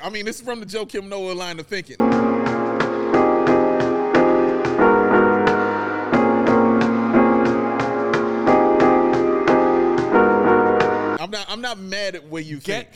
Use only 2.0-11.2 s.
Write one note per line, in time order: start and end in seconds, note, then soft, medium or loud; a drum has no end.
2.00 3.13 A#2 medium
2.00 3.14 A#3 medium
2.00 3.11 C4 medium
2.00 3.14 C#4 medium
2.00 3.13 G#4 loud
2.00 cajon slap soft
2.12 cajon bass medium
2.46 cajon bass loud
2.66 cajon slap soft
2.80 cajon slap loud
3.12 3.44 F3 medium
3.12 3.44 C4 medium
3.12 3.44 D#4 medium
3.12 3.45 G4 medium
3.12 3.45 G#4 loud
3.12 cajon bass medium
3.46 4.08 F3 medium
3.46 4.09 C4 medium
3.46 4.09 D#4 medium
3.46 4.09 G4 medium
3.46 4.10 G#4 loud
3.46 cajon bass loud
3.80 cajon bass loud
4.13 4.80 F3 loud
4.13 4.80 C4 medium
4.13 4.81 D#4 medium
4.13 4.81 G4 medium
4.13 4.81 G#4 loud
4.13 cajon slap loud
4.47 cajon slap soft
4.65 cajon bass loud
4.79 5.09 G#2 medium
4.79 5.10 G#3 medium
4.79 5.11 B3 medium
4.79 5.11 F#4 medium
4.79 5.12 A#4 loud
4.79 cajon slap soft
5.11 6.05 G#2 loud
5.11 6.05 G#3 medium
5.11 6.06 B3 medium
5.11 6.06 F#4 medium
5.11 6.06 A#4 loud
5.15 cajon slap soft
5.32 cajon slap soft
5.47 cajon slap loud
5.80 cajon slap soft
6.12 6.44 A#2 loud
6.12 6.44 A#3 medium
6.12 6.44 C4 medium
6.12 6.45 C#4 medium
6.12 6.45 G#4 loud
6.12 cajon bass loud
6.46 7.08 A#2 loud
6.46 7.09 A#3 medium
6.46 7.09 C4 medium
6.46 7.09 C#4 medium
6.46 7.10 G#4 medium
6.46 cajon bass loud
6.81 cajon slap loud
7.13 8.47 A#2 loud
7.13 8.47 A#3 medium
7.13 8.45 C4 medium
7.13 8.48 C#4 medium
7.13 8.47 G#4 loud
7.13 cajon slap soft
7.34 cajon slap soft
7.45 cajon bass medium
7.80 cajon bass loud
7.99 cajon slap soft
8.14 cajon slap loud
8.46 8.77 F3 medium
8.46 8.78 C4 medium
8.46 8.78 D#4 medium
8.46 8.78 G4 medium
8.46 8.78 G#4 loud
8.46 cajon bass medium
8.80 9.42 F3 medium
8.80 9.42 C4 medium
8.80 9.43 D#4 medium
8.80 9.43 G4 medium
8.80 9.43 G#4 loud
8.80 cajon bass loud
9.13 cajon bass loud
9.47 10.13 F3 loud
9.47 10.14 C4 medium
9.47 10.14 D#4 medium
9.47 10.14 G4 medium
9.47 10.15 G#4 loud
9.47 cajon slap loud
9.98 cajon bass loud
10.12 10.43 G#2 medium
10.12 10.43 G#3 medium
10.12 10.44 B3 medium
10.12 10.45 F#4 medium
10.12 10.45 A#4 loud
10.12 cajon slap soft
10.31 cajon slap soft
10.44 11.17 G#2 medium
10.44 11.17 G#3 medium
10.44 11.17 B3 medium
10.44 11.17 F#4 medium
10.44 11.17 A#4 loud
10.44 cajon slap soft
10.65 cajon slap soft
10.80 cajon slap loud
11.13 cajon slap soft